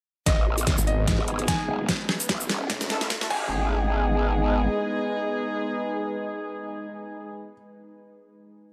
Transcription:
0.26 G#1 G#3 B3 D#4 B4 D#5, kick, snare, closed hi-hat, riser
0.38 A1
0.58 closed hi-hat, shaker
0.67 kick, snare, closed hi-hat
0.72 G#4
0.78 G#1, shaker
0.87 D#5, closed hi-hat
1.00 D#5
1.07 kick, snare, closed hi-hat
1.19 G#1
1.28 G#3 D#4 G#4, closed hi-hat
1.39 closed hi-hat
1.48 G#5, kick, snare, closed hi-hat
1.68 D#1
1.88 A3 C#4 E4, kick, snare, closed hi-hat
2.03 A4
2.09 snare
2.20 closed hi-hat, shaker
2.28 A1 E5, kick, snare, closed hi-hat
2.40 shaker
2.49 snare, closed hi-hat
2.70 E1, kick, snare, closed hi-hat
2.81 snare, shaker
2.90 C#2 A3 E4 A4, snare, closed hi-hat
3.01 snare, closed hi-hat
3.10 kick, snare, closed hi-hat
3.21 A3 E4 A4, snare
3.30 G#1 G#3 B3 D#4 G#4 B4 G#5, kick, crash
3.37 G#4
3.64 D#5

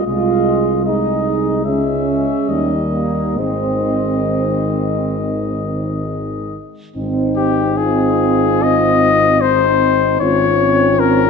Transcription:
0.05 C2 G#3 F4 D#5
0.85 G#3 D#4 D#5
1.65 C#2 G#3 C#4 E5
2.48 D#2 D#3 G3 D#5
2.92 A#3
3.37 G#1 D#3 G#3 C4 D#5
6.96 G#1 C4 D#4
7.37 G4
7.77 C4 D#4 F4 G#4
8.63 C4 D#4 D#5
9.41 C4 D#4 C5
10.20 G#1 C4 C#4 F4 C#5
11.00 A#4

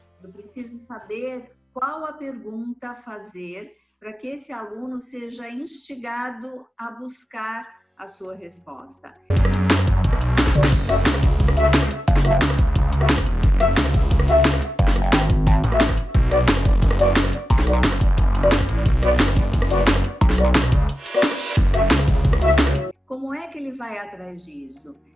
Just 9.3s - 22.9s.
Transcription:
Already playing: F#2 B3 D4 G#4 D5
9.36 kick, closed hi-hat
9.45 cross-stick
9.53 closed hi-hat
9.70 snare, closed hi-hat
9.79 cross-stick
9.87 kick, closed hi-hat
10.04 B1, kick, closed hi-hat
10.13 cross-stick
10.21 closed hi-hat
10.38 snare, closed hi-hat
10.47 kick, snare
10.55 B3 F#4 D5, closed hi-hat, mid tom
10.64 snare
10.72 F#1, kick, closed hi-hat, crash
10.89 A3 F#4 E5, cross-stick, closed hi-hat
11.06 C#2, snare, closed hi-hat
11.14 cross-stick
11.23 kick, closed hi-hat
11.40 kick, closed hi-hat
11.48 cross-stick
11.57 A3 F#4 E5, closed hi-hat
11.74 snare, closed hi-hat
11.82 cross-stick
11.91 closed hi-hat
12.08 F#1, kick, closed hi-hat
12.16 snare
12.25 A3 F#4 E5, cross-stick, closed hi-hat
12.42 C#2, snare, closed hi-hat
12.50 cross-stick
12.59 kick, closed hi-hat
12.75 kick, closed hi-hat
12.92 closed hi-hat
13.01 A3 F#4 E5, cross-stick
13.09 snare, closed hi-hat
13.18 kick, cross-stick
13.26 E1, closed hi-hat
13.43 F#1, kick, closed hi-hat
13.60 A3 F#4 E5, cross-stick, closed hi-hat
13.77 C#2, snare, closed hi-hat
13.86 cross-stick
13.94 kick, closed hi-hat
14.11 kick, closed hi-hat
14.19 cross-stick
14.28 A3 F#4 E5, closed hi-hat
14.45 snare, closed hi-hat
14.53 cross-stick
14.62 closed hi-hat
14.79 F#1, kick, closed hi-hat
14.87 snare
14.96 cross-stick, closed hi-hat
15.13 G#1, snare, closed hi-hat
15.21 cross-stick
15.30 kick, closed hi-hat
15.47 kick, closed hi-hat
15.64 A1, closed hi-hat
15.72 A3 F#4 E5, cross-stick
15.80 snare, closed hi-hat
15.89 kick, cross-stick
15.97 closed hi-hat
16.14 B1, kick, closed hi-hat
16.31 B3 F#4 D5, cross-stick, closed hi-hat
16.48 F#1, snare, closed hi-hat
16.57 cross-stick
16.65 kick, closed hi-hat
16.82 kick, closed hi-hat
16.91 cross-stick
16.99 B3 F#4 D5, closed hi-hat
17.16 snare, closed hi-hat
17.25 cross-stick
17.33 closed hi-hat
17.50 B1, kick, closed hi-hat
17.58 snare
17.67 B3 F#4 D5, cross-stick, closed hi-hat
17.84 F#1, snare, closed hi-hat
17.92 cross-stick
18.01 kick, closed hi-hat
18.18 kick, closed hi-hat
18.35 closed hi-hat
18.43 B3 F#4 D5, cross-stick
18.52 snare, closed hi-hat
18.60 kick, cross-stick
18.69 A1, closed hi-hat
18.86 B1, kick, closed hi-hat
19.03 B3 F#4 D5, cross-stick, closed hi-hat
19.19 F#1, snare, closed hi-hat
19.28 cross-stick
19.36 kick, closed hi-hat
19.53 kick, closed hi-hat
19.62 cross-stick
19.70 B3 F#4 D5, closed hi-hat
19.87 snare, closed hi-hat
19.96 cross-stick
20.04 closed hi-hat
20.21 B1, kick, closed hi-hat
20.30 snare
20.38 B3 F#4 D5, cross-stick, closed hi-hat
20.55 B1, snare, closed hi-hat
20.64 cross-stick
20.72 C#2, kick, closed hi-hat
20.89 closed hi-hat, reverse cymbal
21.06 closed hi-hat
21.14 B3 F#4 D5, cross-stick
21.23 snare, closed hi-hat
21.31 cross-stick
21.40 closed hi-hat
21.57 F#1 A3 E4 F#4 C#5, kick, closed hi-hat
21.74 A3 F#4 E5, cross-stick, closed hi-hat
21.91 C#2, snare, closed hi-hat
21.99 cross-stick
22.08 kick, closed hi-hat
22.25 kick, closed hi-hat
22.33 cross-stick
22.41 A3 F#4 E5, closed hi-hat
22.58 snare, closed hi-hat
22.67 cross-stick
22.75 closed hi-hat

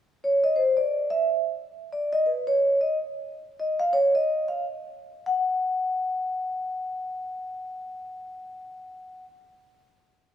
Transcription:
0.24 C#5
0.44 D#5
0.56 C5
0.77 D5
1.10 E5
1.93 D5
2.13 D#5
2.26 B4
2.47 C#5
2.81 D#5
3.60 D#5
3.80 F5
3.93 C#5
4.15 D#5
4.48 F5
5.26 F#5

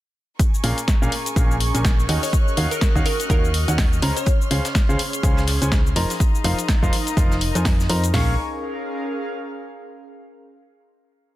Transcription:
0.39 C#4 A#4 G#5 C#6, kick, closed hi-hat, shaker
0.54 G#4, shaker
0.64 A#1 A#2 C#4 G#4 A#4 F5, open hi-hat
0.78 closed hi-hat, shaker
0.88 kick, snare, closed hi-hat, shaker
1.02 A#1 A#2 C#4 G#4 A#4 F5, shaker
1.12 A#4, open hi-hat
1.26 closed hi-hat, shaker
1.36 A#1 A#2 C#4 G#4 A#4 F5, kick, closed hi-hat, shaker
1.51 shaker
1.60 open hi-hat
1.75 A#1 A#2 C#4 G#4 A#4 G#5, closed hi-hat, shaker
1.85 kick, snare, closed hi-hat, shaker
2.00 shaker
2.09 D#2 D#3 D#4 F#4 C#5 D#5 G#5 F6 F#6, open hi-hat
2.23 C#5, open hi-hat, shaker
2.32 F#4, kick, closed hi-hat, shaker
2.48 shaker
2.57 D#2 D#3 D#4 F#4 C#5 F5, open hi-hat
2.71 A#4, closed hi-hat, shaker
2.81 kick, snare, closed hi-hat, shaker
2.91 D#5
2.95 D#2 D#3 D#4 F#4 C#5 F5, kick, shaker
3.06 A#4, open hi-hat
3.20 closed hi-hat, shaker
3.30 D#2 D#3 D#4 F#4 A#4 C#5 F5, kick, closed hi-hat, shaker
3.45 shaker
3.54 open hi-hat
3.68 D#2 D#3 D#4 F#4 C#5 F#5, closed hi-hat, shaker
3.78 kick, snare, open hi-hat, shaker
3.93 shaker
4.02 C#2 C#3 C#4 G#4 C5 C#5 A#5 C6, open hi-hat
4.17 C#5 C6, closed hi-hat, shaker
4.26 kick, closed hi-hat, shaker
4.42 shaker
4.48 C#2 C#3 C#4 G#4 C5 F5, closed hi-hat, open hi-hat
4.65 snare, closed hi-hat, shaker
4.75 kick, snare, closed hi-hat, shaker
4.89 C#2 C#3 C#4 G#4 C5 F5, closed hi-hat, shaker
4.99 closed hi-hat, open hi-hat
5.13 closed hi-hat, shaker
5.23 C#2 C#3 C#4 G#4 C5 F5, kick, closed hi-hat, shaker
5.37 snare, shaker
5.47 snare, closed hi-hat, open hi-hat
5.62 C#2 C#3 C#4 G#4 C5 G#5, closed hi-hat, shaker
5.72 kick, snare, closed hi-hat, shaker
5.87 shaker
5.96 F1 F3 D#4 A#4 C5 D#5 F5 A#5, closed hi-hat, open hi-hat
6.10 snare, open hi-hat, shaker
6.20 kick, closed hi-hat, shaker
6.35 shaker
6.43 F1 F3 D#4 A#4 C5 F5, closed hi-hat, open hi-hat
6.59 closed hi-hat, shaker
6.68 kick, snare, closed hi-hat, shaker
6.83 F1 F3 D#4 A#4 C5 F5, kick, shaker
6.93 closed hi-hat, open hi-hat
7.07 closed hi-hat, shaker
7.17 F1 F3 D#4 A#4 C5 F5, kick, closed hi-hat, shaker
7.31 snare, shaker
7.41 closed hi-hat, open hi-hat
7.55 F2 F3 D#4 A#4 C5 G#5, closed hi-hat, shaker
7.65 kick, snare, closed hi-hat, open hi-hat, shaker
7.80 snare, shaker
7.89 F2 D#4 A#4 C5 A#5, closed hi-hat, open hi-hat
8.04 closed hi-hat, shaker
8.14 A#1 C#4 G#4 A#4 F5 G#5 C#6, snare, floor tom, open hi-hat
8.22 G#4
8.30 A#4
8.36 F5

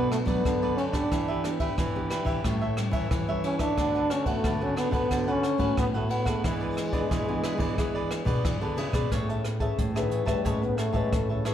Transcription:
Already playing: B2 F#3 A3 B3 D4 B4 D5
0.00 A4
0.11 A3, muted cavaquinho stroke, cross-stick, ride
0.26 F#3 A3 B3 D4 A4 B4 D5, kick, ride
0.45 F#2 D3, kick, cross-stick, ride
0.62 F#3 A3 D4 A4 B4 D5
0.77 C#4 D4 A4 B4 D5, ride
0.93 B3 D4 G4 A4 B4 D5, kick, cross-stick, ride
1.11 E3 D4 G4 B4 E5, kick, cross-stick, ride
1.28 G4 B4 E5
1.44 B3 D4 G4, muted cavaquinho stroke, cross-stick, ride
1.60 G4 B4 E5, kick, ride
1.77 B2 E3 D4 G4 B4 E5, kick, cross-stick, ride
1.95 B3 D4 G4
2.10 D4 G4 B4 E5, cross-stick, ride
2.25 E3 G4 B4 E5, kick, ride
2.44 A2 G3 C#4 E4 G4 A4 C#5 E5, kick, cross-stick, ride
2.62 A4 C#5 E5
2.77 G3 C#4 E4, muted cavaquinho stroke, cross-stick, ride
2.91 E3 A4 C#5 E5, kick, ride
3.11 E3, kick, cross-stick, ride
3.28 G3 C#4 E4 A4 C#5 E5
3.44 C#4 G4 A4 C#5 E5, ride
3.59 D4 A4 C#5 E5, kick, cross-stick, ride
3.78 D3 A3 B3 D4 F#4 A4 B4 F#5, kick, cross-stick, ride
3.95 A4 B4 F#5
4.10 C#4, muted cavaquinho stroke, cross-stick, ride
4.26 A3 B3 F#4 A4 B4 F#5, kick, ride
4.44 A2 D3 D4 A4 B4 F#5, kick, cross-stick, ride
4.61 A3 B3 C#4 F#4
4.76 B3 D4 A4 B4 F#5, cross-stick, ride
4.91 D3 B3 A4 B4 F#5, kick, ride
5.10 D3 A3 B3 D4 F#4 A4 B4 F#5, kick, cross-stick, ride
5.28 C#4 A4 B4 F#5
5.43 muted cavaquinho stroke, cross-stick, ride
5.58 A2 A3 B3 F#4 A4 B4 F#5, kick, ride
5.77 A2 B3, kick, cross-stick, ride
5.94 A3 B3 F#4 A4 B4 F#5
6.09 B3 D4 A4 B4 F#5, ride
6.25 A3 B3 D4 G#4 A4 B4 F#5, kick, cross-stick, ride
6.43 E3 G#3 E4 G#4 B4 D5, kick, cross-stick, ride
6.60 G#4 B4 D5
6.77 muted cavaquinho stroke, cross-stick, ride
6.93 B3 D4 G#4 B4 D5, kick, ride
7.11 B2 E3 E4 G#4 B4 D5, kick, cross-stick, ride
7.29 B3 D4 G#4
7.44 E4 G#4 B4 D5, cross-stick, ride
7.58 E3 G#4 B4 D5, kick, ride
7.78 E3 B3 D4 E4 G#4 B4 D5, kick, cross-stick, ride
7.95 G#4 B4 D5
8.11 muted cavaquinho stroke, cross-stick, ride
8.25 B2 B3 D4 G#4 B4 D5, kick, ride
8.45 B2 E3, kick, cross-stick, ride
8.61 D3 B3 D4 G#4 B4 D5
8.77 C#3 E4 G#4 B4 D5, ride
8.92 B2 C#4 G#4 B4 D5, kick, cross-stick, ride
9.12 A2 A3 G#4 C#5 E5 A5, kick, cross-stick, closed hi-hat
9.29 C#5 E5 A5, closed hi-hat
9.44 muted cavaquinho stroke, cross-stick, closed hi-hat
9.60 C#4 G#4 B4 C#5 E5 A5, kick, closed hi-hat
9.78 A2 E3, kick, closed hi-hat
9.95 D3 C#4 G#4 B4 C#5 E5 A5, cross-stick, closed hi-hat
10.10 E3 G#4 C#5 E5 A5, closed hi-hat
10.26 A2 G3 C#4 G#4 B4 C#5 E5 A5, kick, cross-stick
10.45 A2 G#3 A3 C#4 G#4 B4 C#5 E5 A5, kick, closed hi-hat
10.62 B3, muted cavaquinho stroke, closed hi-hat
10.77 A3 G#4 C#5 E5 A5, cross-stick, closed hi-hat
10.93 A2 G#3 C#4 B4 C#5 E5 A5, kick, closed hi-hat
11.12 A2 E3 A3, kick, cross-stick, closed hi-hat
11.29 C#3 C#5 E5 A5
11.45 E3 C#4 G#4 B4 C#5 E5 A5, cross-stick, closed hi-hat

